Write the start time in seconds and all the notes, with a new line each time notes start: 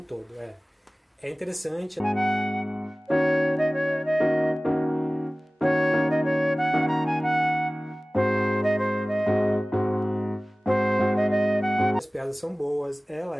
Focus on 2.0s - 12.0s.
Already playing: G#2 G#3 C4 F#4
2.03 G#5
2.15 F#5
3.09 D#3 A#3 C#4 F#4 C#5
3.58 D#5
3.74 C#5
4.06 D#5
4.20 D#3 A#3 C#4 F#4
4.64 D#3 A#3 C#4 F#4
5.61 D#3 A#3 C#4 F#4 C#5
5.93 D#3 A#3 C#4 F#4
6.11 D#5
6.25 C#5
6.58 F#5
6.73 D#3 A#3 C#4 F#4
6.88 A#5
7.06 G#5
7.22 F#5
8.15 G#2 G#3 C4 F#4 C5
8.63 D#5
8.79 C5
9.08 D#5
9.26 G#2 G#3 C4 F#4
9.72 G#2 G#3 C4 F#4
10.66 G#2 G#3 C4 F#4 C5
10.99 G#2 G#3 C4 F#4
11.16 D#5
11.31 D#5
11.62 F#5
11.78 G#2 G#3 C4 F#4
11.94 A#5